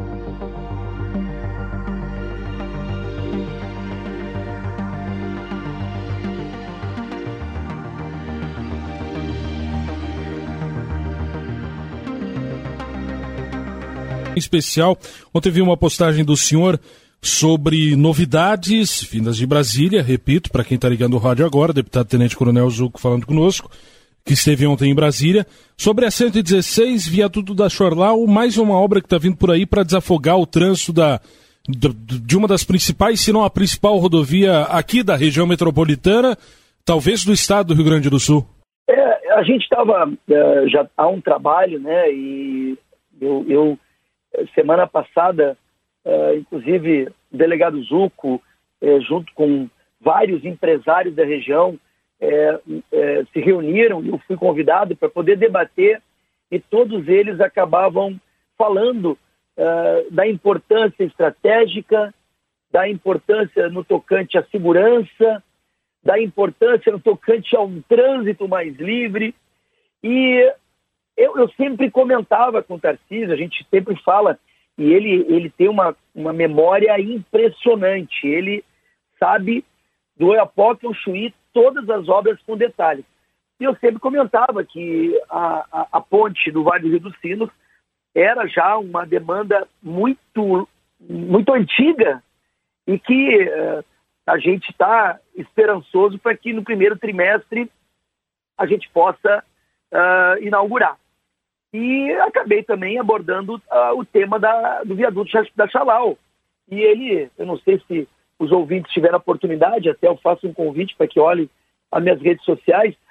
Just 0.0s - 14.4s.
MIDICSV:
0, 0, Header, 1, 4, 480
1, 0, Start_track
1, 0, Key_signature, -2, "minor"
1, 0, Tempo, 582524
1, 343, Time_signature, 4, 2, 24, 8
1, 11837, End_track
2, 0, Start_track
2, 0, Title_t, "String machine"
2, 0, Program_c, 0, 50
2, 0, Note_on_c, 0, 55, 75
2, 0, Note_on_c, 0, 62, 66
2, 0, Note_on_c, 0, 65, 69
2, 0, Note_on_c, 0, 70, 82
2, 6071, Note_off_c, 0, 55, 0
2, 6071, Note_off_c, 0, 65, 0
2, 6071, Note_off_c, 0, 70, 0
2, 6106, Note_on_c, 0, 67, 86
2, 6107, Note_on_c, 0, 51, 77
2, 6107, Note_on_c, 0, 58, 68
2, 9911, Note_off_c, 0, 67, 0
2, 9912, Note_off_c, 0, 51, 0
2, 9912, Note_off_c, 0, 58, 0
2, 9912, Note_off_c, 0, 62, 0
2, 9940, Note_on_c, 0, 48, 76
2, 9940, Note_on_c, 0, 60, 72
2, 9940, Note_on_c, 0, 70, 86
2, 9941, Note_on_c, 0, 63, 69
2, 11837, Note_off_c, 0, 48, 0
2, 11837, Note_off_c, 0, 60, 0
2, 11837, Note_off_c, 0, 63, 0
2, 11837, Note_off_c, 0, 70, 0
2, 11837, End_track
3, 0, Start_track
3, 0, Title_t, "Synth arpeggio sound"
3, 0, Program_c, 1, 84
3, 0, Note_on_c, 1, 43, 95
3, 94, Note_off_c, 1, 43, 0
3, 103, Note_on_c, 1, 43, 75
3, 185, Note_off_c, 1, 43, 0
3, 222, Note_on_c, 1, 43, 91
3, 271, Note_off_c, 1, 43, 0
3, 340, Note_on_c, 1, 55, 97
3, 423, Note_off_c, 1, 55, 0
3, 460, Note_on_c, 1, 50, 74
3, 576, Note_off_c, 1, 50, 0
3, 580, Note_on_c, 1, 43, 99
3, 691, Note_off_c, 1, 43, 0
3, 701, Note_on_c, 1, 43, 67
3, 784, Note_off_c, 1, 43, 0
3, 821, Note_on_c, 1, 43, 90
3, 871, Note_off_c, 1, 43, 0
3, 942, Note_on_c, 1, 55, 99
3, 1024, Note_off_c, 1, 55, 0
3, 1063, Note_on_c, 1, 50, 73
3, 1177, Note_off_c, 1, 50, 0
3, 1183, Note_on_c, 1, 43, 99
3, 1293, Note_off_c, 1, 43, 0
3, 1302, Note_on_c, 1, 43, 83
3, 1384, Note_off_c, 1, 43, 0
3, 1422, Note_on_c, 1, 43, 96
3, 1471, Note_off_c, 1, 43, 0
3, 1543, Note_on_c, 1, 55, 102
3, 1624, Note_off_c, 1, 55, 0
3, 1662, Note_on_c, 1, 50, 75
3, 1776, Note_off_c, 1, 50, 0
3, 1783, Note_on_c, 1, 43, 98
3, 1894, Note_off_c, 1, 43, 0
3, 1904, Note_on_c, 1, 43, 75
3, 1985, Note_off_c, 1, 43, 0
3, 2022, Note_on_c, 1, 43, 100
3, 2071, Note_off_c, 1, 43, 0
3, 2141, Note_on_c, 1, 55, 93
3, 2223, Note_off_c, 1, 55, 0
3, 2261, Note_on_c, 1, 50, 78
3, 2376, Note_off_c, 1, 50, 0
3, 2381, Note_on_c, 1, 43, 98
3, 2492, Note_off_c, 1, 43, 0
3, 2502, Note_on_c, 1, 43, 71
3, 2584, Note_off_c, 1, 43, 0
3, 2619, Note_on_c, 1, 43, 92
3, 2670, Note_off_c, 1, 43, 0
3, 2742, Note_on_c, 1, 55, 96
3, 2824, Note_off_c, 1, 55, 0
3, 2861, Note_on_c, 1, 50, 79
3, 2976, Note_off_c, 1, 50, 0
3, 2983, Note_on_c, 1, 43, 97
3, 3093, Note_off_c, 1, 43, 0
3, 3103, Note_on_c, 1, 43, 71
3, 3184, Note_off_c, 1, 43, 0
3, 3222, Note_on_c, 1, 43, 101
3, 3272, Note_off_c, 1, 43, 0
3, 3343, Note_on_c, 1, 55, 92
3, 3424, Note_off_c, 1, 55, 0
3, 3462, Note_on_c, 1, 50, 75
3, 3576, Note_off_c, 1, 50, 0
3, 3581, Note_on_c, 1, 43, 97
3, 3691, Note_off_c, 1, 43, 0
3, 3701, Note_on_c, 1, 43, 77
3, 3783, Note_off_c, 1, 43, 0
3, 3822, Note_on_c, 1, 43, 97
3, 3871, Note_off_c, 1, 43, 0
3, 3941, Note_on_c, 1, 55, 99
3, 4024, Note_off_c, 1, 55, 0
3, 4061, Note_on_c, 1, 50, 74
3, 4176, Note_off_c, 1, 50, 0
3, 4182, Note_on_c, 1, 43, 98
3, 4292, Note_off_c, 1, 43, 0
3, 4302, Note_on_c, 1, 43, 74
3, 4384, Note_off_c, 1, 43, 0
3, 4422, Note_on_c, 1, 43, 98
3, 4471, Note_off_c, 1, 43, 0
3, 4541, Note_on_c, 1, 55, 96
3, 4624, Note_off_c, 1, 55, 0
3, 4659, Note_on_c, 1, 50, 79
3, 4775, Note_off_c, 1, 50, 0
3, 4779, Note_on_c, 1, 43, 98
3, 4891, Note_off_c, 1, 43, 0
3, 4900, Note_on_c, 1, 43, 73
3, 4983, Note_off_c, 1, 43, 0
3, 5021, Note_on_c, 1, 43, 96
3, 5071, Note_off_c, 1, 43, 0
3, 5143, Note_on_c, 1, 55, 102
3, 5224, Note_off_c, 1, 55, 0
3, 5261, Note_on_c, 1, 50, 72
3, 5376, Note_off_c, 1, 50, 0
3, 5383, Note_on_c, 1, 58, 75
3, 5497, Note_off_c, 1, 58, 0
3, 5503, Note_on_c, 1, 53, 72
3, 5584, Note_off_c, 1, 53, 0
3, 5624, Note_on_c, 1, 43, 94
3, 5705, Note_off_c, 1, 43, 0
3, 5744, Note_on_c, 1, 58, 94
3, 5854, Note_off_c, 1, 58, 0
3, 5864, Note_on_c, 1, 58, 97
3, 5977, Note_off_c, 1, 58, 0
3, 5984, Note_on_c, 1, 46, 73
3, 6065, Note_off_c, 1, 46, 0
3, 6103, Note_on_c, 1, 39, 82
3, 6185, Note_off_c, 1, 39, 0
3, 6223, Note_on_c, 1, 39, 98
3, 6272, Note_off_c, 1, 39, 0
3, 6342, Note_on_c, 1, 51, 97
3, 6424, Note_off_c, 1, 51, 0
3, 6462, Note_on_c, 1, 46, 69
3, 6577, Note_off_c, 1, 46, 0
3, 6580, Note_on_c, 1, 39, 97
3, 6691, Note_off_c, 1, 39, 0
3, 6701, Note_on_c, 1, 39, 73
3, 6783, Note_off_c, 1, 39, 0
3, 6821, Note_on_c, 1, 39, 96
3, 6871, Note_off_c, 1, 39, 0
3, 6940, Note_on_c, 1, 51, 96
3, 7023, Note_off_c, 1, 51, 0
3, 7060, Note_on_c, 1, 46, 81
3, 7175, Note_off_c, 1, 46, 0
3, 7179, Note_on_c, 1, 39, 97
3, 7291, Note_off_c, 1, 39, 0
3, 7301, Note_on_c, 1, 39, 74
3, 7383, Note_off_c, 1, 39, 0
3, 7420, Note_on_c, 1, 39, 91
3, 7470, Note_off_c, 1, 39, 0
3, 7540, Note_on_c, 1, 51, 91
3, 7623, Note_off_c, 1, 51, 0
3, 7663, Note_on_c, 1, 46, 72
3, 7777, Note_off_c, 1, 46, 0
3, 7782, Note_on_c, 1, 39, 103
3, 7896, Note_off_c, 1, 39, 0
3, 7906, Note_on_c, 1, 39, 74
3, 7986, Note_off_c, 1, 39, 0
3, 8022, Note_on_c, 1, 39, 94
3, 8071, Note_off_c, 1, 39, 0
3, 8143, Note_on_c, 1, 51, 99
3, 8224, Note_off_c, 1, 51, 0
3, 8263, Note_on_c, 1, 46, 76
3, 8377, Note_off_c, 1, 46, 0
3, 8382, Note_on_c, 1, 39, 94
3, 8496, Note_off_c, 1, 39, 0
3, 8505, Note_on_c, 1, 39, 75
3, 8585, Note_off_c, 1, 39, 0
3, 8626, Note_on_c, 1, 39, 100
3, 8673, Note_off_c, 1, 39, 0
3, 8746, Note_on_c, 1, 51, 97
3, 8826, Note_off_c, 1, 51, 0
3, 8865, Note_on_c, 1, 46, 75
3, 8978, Note_off_c, 1, 46, 0
3, 8985, Note_on_c, 1, 39, 105
3, 9095, Note_off_c, 1, 39, 0
3, 9105, Note_on_c, 1, 39, 70
3, 9185, Note_off_c, 1, 39, 0
3, 9225, Note_on_c, 1, 39, 100
3, 9273, Note_off_c, 1, 39, 0
3, 9345, Note_on_c, 1, 51, 99
3, 9425, Note_off_c, 1, 51, 0
3, 9465, Note_on_c, 1, 46, 76
3, 9578, Note_off_c, 1, 46, 0
3, 9585, Note_on_c, 1, 39, 98
3, 9696, Note_off_c, 1, 39, 0
3, 9706, Note_on_c, 1, 39, 77
3, 9786, Note_off_c, 1, 39, 0
3, 9824, Note_on_c, 1, 39, 95
3, 9872, Note_off_c, 1, 39, 0
3, 9944, Note_on_c, 1, 60, 99
3, 10025, Note_off_c, 1, 60, 0
3, 10064, Note_on_c, 1, 55, 76
3, 10177, Note_off_c, 1, 55, 0
3, 10184, Note_on_c, 1, 48, 101
3, 10293, Note_off_c, 1, 48, 0
3, 10303, Note_on_c, 1, 48, 75
3, 10384, Note_off_c, 1, 48, 0
3, 10423, Note_on_c, 1, 48, 97
3, 10472, Note_off_c, 1, 48, 0
3, 10544, Note_on_c, 1, 60, 101
3, 10625, Note_off_c, 1, 60, 0
3, 10664, Note_on_c, 1, 55, 73
3, 10777, Note_off_c, 1, 55, 0
3, 10784, Note_on_c, 1, 48, 97
3, 10894, Note_off_c, 1, 48, 0
3, 10904, Note_on_c, 1, 48, 83
3, 10985, Note_off_c, 1, 48, 0
3, 11022, Note_on_c, 1, 48, 104
3, 11072, Note_off_c, 1, 48, 0
3, 11144, Note_on_c, 1, 60, 99
3, 11225, Note_off_c, 1, 60, 0
3, 11264, Note_on_c, 1, 55, 73
3, 11378, Note_off_c, 1, 55, 0
3, 11384, Note_on_c, 1, 48, 101
3, 11493, Note_off_c, 1, 48, 0
3, 11502, Note_on_c, 1, 48, 76
3, 11584, Note_off_c, 1, 48, 0
3, 11623, Note_on_c, 1, 48, 100
3, 11672, Note_off_c, 1, 48, 0
3, 11745, Note_on_c, 1, 60, 99
3, 11825, Note_off_c, 1, 60, 0
3, 11837, End_track
4, 0, Start_track
4, 0, Title_t, "Analog synth bass"
4, 0, Program_c, 2, 38
4, 0, Note_on_c, 2, 31, 83
4, 6078, Note_off_c, 2, 31, 0
4, 6102, Note_on_c, 2, 39, 83
4, 9918, Note_off_c, 2, 39, 0
4, 9943, Note_on_c, 2, 36, 84
4, 11837, Note_off_c, 2, 36, 0
4, 11837, End_track
0, 0, End_of_file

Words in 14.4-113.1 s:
especial, ontem vi uma postagem do senhor sobre novidades vindas de Brasília, repito, para quem está ligando o rádio agora, deputado Tenente Coronel Zuco falando conosco, que esteve ontem em Brasília, sobre a 116, viaduto da Chorlau, mais uma obra que está vindo por aí para desafogar o trânsito da, de uma das principais, se não a principal rodovia aqui da região metropolitana, talvez do estado do Rio Grande do Sul. É, a gente estava é, já há um trabalho, né, e eu, eu semana passada Uh, inclusive o delegado Zuco, eh, junto com vários empresários da região, eh, eh, se reuniram e eu fui convidado para poder debater e todos eles acabavam falando da importância estratégica, da importância no tocante à segurança, da importância no tocante a um trânsito mais livre. E eu, eu sempre comentava com o Tarcísio, a gente sempre fala e ele, ele tem uma, uma memória impressionante. Ele sabe do Oiapoque ao Chuí todas as obras com detalhes. E eu sempre comentava que a, a, a, ponte do Vale do Rio dos Sinos era já uma demanda muito, muito antiga e que uh, a gente está esperançoso para que no primeiro trimestre a gente possa uh, inaugurar. E acabei também abordando uh, o tema da, do viaduto da Chalau. E ele, eu não sei se os ouvintes tiveram a oportunidade, até eu faço um convite para que olhem as minhas redes sociais.